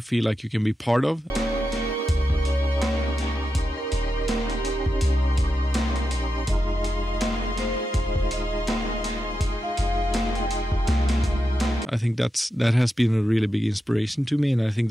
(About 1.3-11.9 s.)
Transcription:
1.30 1.89 D#1 loud
1.30 1.67 C#4 medium
1.30 1.69 D#4 medium
1.30 1.70 G4 loud
1.30 6.45 A#4 medium
1.30 1.68 C#5 medium
1.30 11.85 D#5 medium
1.30 6.44 G5 medium
1.30 3.53 C#6 loud
1.35 snare loud
1.35 closed hi-hat medium
1.35 tabla na medium
1.69 3.50 C#4 medium
1.69 3.51 D#4 medium
1.69 2.39 A#4 medium
1.69 snare medium
1.69 closed hi-hat medium
1.74 3.52 G4 medium
2.09 3.72 C#2 medium
2.09 kick loud
2.09 closed hi-hat medium
2.30 kick medium
2.45 3.12 C#5 medium
2.45 closed hi-hat medium
2.81 snare loud
2.81 closed hi-hat medium
2.81 tabla na medium
3.18 snare soft
3.18 closed hi-hat medium
3.53 4.60 C#4 medium
3.53 4.61 D#4 medium
3.53 11.85 C6 loud
3.53 kick loud
3.53 closed hi-hat medium
3.58 4.63 G4 medium
3.78 4.42 A#4 medium
3.92 4.99 D#1 medium
3.92 closed hi-hat medium
4.28 snare loud
4.28 closed hi-hat medium
4.28 tabla na medium
4.50 5.15 G4 loud
4.50 closed hi-hat soft
4.63 6.07 C#4 medium
4.63 6.09 D#4 medium
4.63 closed hi-hat medium
4.68 6.10 G4 medium
4.86 kick loud
5.01 6.14 C2 medium
5.01 closed hi-hat medium
5.37 kick medium
5.37 closed hi-hat medium
5.74 snare loud
5.74 closed hi-hat medium
5.74 tabla na medium
5.96 closed hi-hat soft
6.11 6.45 A#1 loud
6.11 6.44 C#4 medium
6.11 6.45 D#4 medium
6.11 6.45 G4 medium
6.11 closed hi-hat medium
6.47 7.75 F1 loud
6.47 7.53 G#3 medium
6.47 7.54 D#4 medium
6.47 11.85 G#4 medium
6.47 7.00 D#5 medium
6.47 9.38 F5 medium
6.47 kick loud
6.47 closed hi-hat medium
6.51 7.56 F4 medium
6.84 closed hi-hat medium
7.08 7.54 D#5 medium
7.21 snare loud
7.21 closed hi-hat medium
7.21 tabla na medium
7.56 9.36 G#3 medium
7.56 9.37 D#4 medium
7.56 8.25 C5 loud
7.56 snare soft
7.56 closed hi-hat medium
7.61 9.38 F4 medium
7.94 9.58 D#1 medium
7.94 kick loud
7.94 closed hi-hat loud
8.16 kick medium
8.31 8.99 D#5 medium
8.31 closed hi-hat medium
8.67 snare loud
8.67 closed hi-hat medium
8.67 tabla na medium
9.04 snare soft
9.04 closed hi-hat medium
9.39 10.46 G#3 medium
9.39 10.47 D#4 medium
9.39 11.85 G5 medium
9.39 kick loud
9.39 closed hi-hat medium
9.44 10.48 F4 medium
9.63 10.27 F5 medium
9.77 10.85 F1 medium
9.77 closed hi-hat medium
10.14 snare loud
10.14 closed hi-hat medium
10.14 tabla na medium
10.35 11.00 G5 loud
10.35 closed hi-hat soft
10.48 11.85 G#3 medium
10.48 11.85 D#4 medium
10.48 closed hi-hat medium
10.53 11.85 F4 medium
10.72 kick loud
10.87 11.78 C2 medium
10.87 snare loud
10.87 closed hi-hat medium
11.09 snare loud
11.09 closed hi-hat medium
11.24 kick medium
11.24 closed hi-hat medium
11.60 snare loud
11.60 closed hi-hat medium
11.60 tabla na medium
11.82 closed hi-hat soft

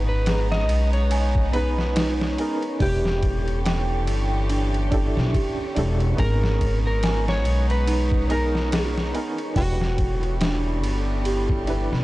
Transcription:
0.00 0.69 G#1 medium
0.00 2.78 G#3 medium
0.00 1.48 B3 medium
0.00 2.78 B3 medium
0.00 12.03 C#4 medium
0.00 0.23 D#4 loud
0.00 1.49 D#4 medium
0.00 2.78 D#4 medium
0.00 1.50 G#4 medium
0.00 1.51 B4 medium
0.00 12.03 C#5 medium
0.00 2.78 A#5 medium
0.09 0.46 B4 medium
0.26 1.08 G#4 medium
0.26 snare loud
0.26 ride medium
0.52 0.89 D#5 medium
0.52 snare medium
0.69 2.35 B1 loud
0.69 ride medium
0.93 1.48 C#5 medium
0.93 ride soft
1.11 1.38 G#5 loud
1.11 ride medium
1.35 kick loud
1.52 2.33 B3 medium
1.52 2.34 D#4 medium
1.52 2.34 G#4 medium
1.52 2.13 B4 medium
1.52 2.35 B4 medium
1.52 ride medium
1.79 snare soft
1.96 2.77 D#4 loud
1.96 snare loud
1.96 ride medium
2.21 snare soft
2.37 2.76 B3 medium
2.37 2.76 D#4 medium
2.37 2.77 G#4 medium
2.37 2.77 A#4 medium
2.37 ride medium
2.63 ride soft
2.79 4.08 E1 loud
2.79 6.16 D3 medium
2.79 6.16 E3 medium
2.79 6.16 B3 medium
2.79 2.95 D4 medium
2.79 2.96 E4 medium
2.79 3.62 G4 medium
2.79 6.15 G4 medium
2.79 2.97 G4 medium
2.79 3.59 G4 medium
2.79 2.97 B4 medium
2.79 kick loud
2.79 open hi-hat medium
3.05 snare soft
3.23 kick loud
3.23 ride medium
3.48 ride soft
3.65 3.92 G5 loud
3.65 snare loud
3.65 ride medium
4.07 5.12 G1 loud
4.07 ride medium
4.49 4.88 D4 medium
4.49 ride medium
4.74 ride soft
4.90 5.71 D4 medium
4.90 5.72 E4 medium
4.90 5.73 G4 medium
4.90 5.73 A4 medium
4.90 kick loud
4.90 ride medium
5.17 5.32 B1 medium
5.17 snare soft
5.34 5.75 G4 medium
5.34 kick medium
5.34 ride medium
5.75 6.15 E1 loud
5.75 6.14 D4 medium
5.75 6.14 E4 medium
5.75 6.15 G4 medium
5.75 6.15 A4 medium
5.75 ride medium
6.00 ride soft
6.15 7.45 G#1 medium
6.15 8.24 B3 medium
6.15 8.25 D#4 medium
6.15 7.00 G#4 medium
6.15 kick loud
6.15 ride medium
6.19 9.54 G#3 medium
6.19 9.54 B3 medium
6.19 9.54 D#4 medium
6.19 8.26 G#4 medium
6.19 6.78 A#4 loud
6.19 9.54 A#5 medium
6.44 snare soft
6.61 kick medium
6.61 ride medium
6.87 7.23 A#4 medium
7.03 7.30 G#5 loud
7.03 snare loud
7.03 ride medium
7.28 7.66 C#5 medium
7.28 snare medium
7.45 9.11 B1 loud
7.45 ride medium
7.70 8.25 B4 medium
7.70 ride soft
7.87 8.68 D#4 medium
7.87 ride medium
8.12 kick loud
8.28 9.09 B3 medium
8.28 9.10 D#4 medium
8.28 9.11 G#4 medium
8.28 8.90 A#4 medium
8.28 9.11 A#4 loud
8.28 ride medium
8.55 snare soft
8.72 9.53 G#4 medium
8.72 snare loud
8.72 ride medium
8.98 snare soft
9.13 9.51 B3 medium
9.13 9.52 D#4 medium
9.13 9.53 G#4 medium
9.13 9.53 A#4 medium
9.13 ride medium
9.38 ride soft
9.54 10.83 E1 loud
9.54 12.03 D3 medium
9.54 12.03 E3 medium
9.54 12.03 G3 medium
9.54 12.03 B3 medium
9.54 9.71 D4 medium
9.54 9.72 E4 medium
9.54 10.35 F#4 loud
9.54 9.72 G4 medium
9.54 9.73 B4 medium
9.54 9.83 G5 loud
9.54 kick loud
9.54 open hi-hat medium
9.81 snare soft
9.98 kick loud
9.98 ride medium
10.23 ride soft
10.41 11.22 D4 loud
10.41 snare loud
10.41 ride medium
10.83 11.87 G1 loud
10.83 ride medium
11.25 12.03 G4 medium
11.25 ride medium
11.49 kick medium
11.66 12.03 D4 medium
11.66 12.03 E4 medium
11.66 12.03 G4 medium
11.66 12.03 B4 medium
11.66 ride medium
11.92 12.03 B1 medium
11.92 snare soft

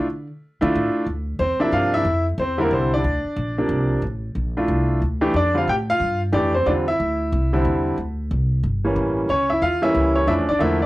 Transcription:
0.00 0.26 D3 loud
0.61 0.73 D3 loud
0.61 1.04 A3 medium
0.61 1.04 D4 medium
0.61 1.04 E4 medium
0.61 1.04 F4 medium
0.75 0.87 A2 medium
1.06 1.38 D2 medium
1.39 1.58 E2 medium
1.39 1.60 C4 medium
1.39 1.59 C5 medium
1.59 2.02 C3 medium
1.59 2.02 F3 medium
1.59 2.03 A#3 medium
1.59 2.03 D4 medium
1.59 1.73 E4 medium
1.59 1.72 E5 medium
1.59 muted upright bass stroke soft
1.72 2.04 G2 medium
1.72 1.93 F4 medium
1.72 1.92 F5 medium
1.94 2.25 E4 medium
1.94 2.24 E5 loud
2.05 2.37 F2 medium
2.38 2.70 E2 medium
2.38 2.56 C4 medium
2.38 2.58 C5 medium
2.58 3.01 D3 medium
2.58 3.01 G3 medium
2.58 2.73 C4 medium
2.58 3.01 E4 medium
2.58 2.71 A#4 medium
2.63 2.72 A#3 medium
2.71 3.03 C2 medium
2.71 2.92 C4 medium
2.71 2.91 C5 medium
2.94 3.57 D4 medium
2.94 3.88 D5 medium
3.04 3.23 D2 medium
3.24 muted upright bass stroke soft
3.36 3.68 A#1 medium
3.58 4.00 C3 medium
3.58 4.01 F3 medium
3.58 4.00 A#3 medium
3.58 4.01 D4 medium
3.69 4.01 C2 medium
4.02 4.34 A1 medium
4.35 4.67 A#1 medium
4.57 4.99 A3 medium
4.57 4.99 D4 medium
4.57 4.99 E4 medium
4.57 5.00 F4 medium
4.68 5.00 C2 medium
5.02 5.33 D2 medium
5.21 5.33 E3 medium
5.21 5.33 A3 medium
5.21 5.33 D4 medium
5.21 5.33 G4 medium
5.34 5.66 F2 medium
5.34 5.55 D4 medium
5.34 5.55 D5 medium
5.54 5.66 D3 medium
5.54 5.66 G3 medium
5.54 5.66 C4 medium
5.54 5.57 F4 medium
5.54 5.68 F4 medium
5.54 5.69 F5 medium
5.68 5.99 A2 medium
5.68 5.75 G4 medium
5.68 5.74 G5 loud
5.90 6.20 F4 medium
5.90 6.20 F5 loud
6.00 6.32 G2 medium
6.32 6.65 F2 medium
6.32 6.52 E3 medium
6.32 6.52 A3 medium
6.32 6.34 D4 medium
6.32 6.54 D4 medium
6.32 6.52 G4 medium
6.32 6.53 D5 medium
6.54 6.65 C4 medium
6.54 6.67 C5 medium
6.66 6.98 E2 medium
6.66 6.85 D3 medium
6.66 6.85 G3 medium
6.66 6.85 C4 medium
6.66 6.74 D4 medium
6.66 6.85 F4 medium
6.66 6.72 D5 medium
6.88 7.52 E4 medium
6.88 7.82 E5 loud
7.00 7.31 D2 medium
7.32 7.64 C2 medium
7.53 7.95 D3 medium
7.53 7.95 G3 medium
7.53 7.96 C4 medium
7.53 7.96 E4 medium
7.65 7.97 E2 medium
7.98 8.30 D2 medium
8.31 8.63 C2 medium
8.63 8.95 G1 medium
8.85 9.27 E3 medium
8.85 9.27 G3 medium
8.85 9.27 A#3 medium
8.85 9.27 C#4 medium
8.96 9.28 A1 medium
9.29 9.61 C#2 medium
9.29 9.50 C#4 medium
9.29 9.49 C#5 medium
9.50 9.63 E4 medium
9.50 9.62 E5 medium
9.62 9.94 E2 medium
9.62 9.83 F4 medium
9.62 9.84 F5 loud
9.82 10.25 E3 medium
9.82 10.25 G3 medium
9.82 10.25 A#3 medium
9.82 10.16 C#4 medium
9.82 10.15 E4 medium
9.82 10.17 E5 loud
9.95 10.27 C#2 medium
10.16 10.25 C#4 medium
10.16 10.27 C#5 medium
10.27 10.38 F2 medium
10.27 10.46 F3 medium
10.27 10.46 A3 medium
10.27 10.46 C#4 medium
10.27 10.46 D4 medium
10.27 10.34 E4 medium
10.27 10.33 E5 loud
10.38 10.48 E2 medium
10.49 10.59 C#2 medium
10.49 10.61 D4 medium
10.49 10.61 D5 medium
10.59 10.86 E2 medium
10.59 10.79 D3 medium
10.59 10.79 F3 medium
10.59 10.79 A3 medium
10.59 10.79 A#3 medium
10.59 10.81 E4 medium
10.59 10.82 E5 medium
10.82 10.86 D5 medium

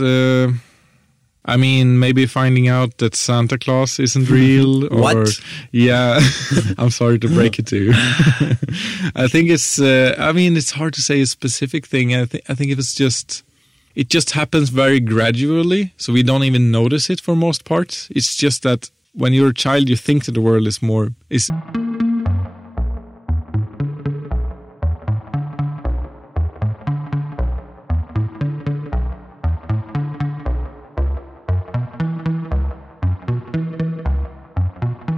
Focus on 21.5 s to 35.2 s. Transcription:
21.74 21.92 A#3 medium
22.00 22.18 A#3 medium
22.25 22.44 F#2 loud
22.77 22.95 B1 medium
23.28 23.39 E2 medium
23.54 23.65 A2 medium
23.80 23.98 D3 medium
24.05 24.23 D3 medium
24.31 24.49 B1 medium
24.82 24.93 E2 medium
25.07 25.18 A2 medium
25.33 25.51 D3 medium
25.59 25.77 D3 medium
25.84 26.03 B1 medium
26.36 26.47 E2 medium
26.62 26.72 A2 medium
26.87 27.05 D3 medium
27.12 27.31 D3 medium
27.38 27.56 B1 loud
27.89 28.00 E2 medium
28.15 28.26 A2 medium
28.41 28.59 D3 medium
28.66 28.84 D3 medium
28.92 29.10 B1 loud
29.43 29.54 E2 medium
29.69 29.80 A2 medium
29.95 30.13 D3 medium
30.20 30.38 D3 medium
30.45 30.64 B1 medium
30.97 31.15 C#2 medium
31.48 31.59 F#2 medium
31.74 31.85 B2 medium
32.00 32.18 E3 medium
32.26 32.44 E3 medium
32.51 32.69 C#2 loud
33.02 33.13 F#2 medium
33.28 33.39 B2 medium
33.54 33.72 E3 medium
33.79 33.97 E3 medium
34.05 34.23 C#2 loud
34.56 34.67 F#2 medium
34.82 34.93 B2 medium
35.08 35.17 E3 medium

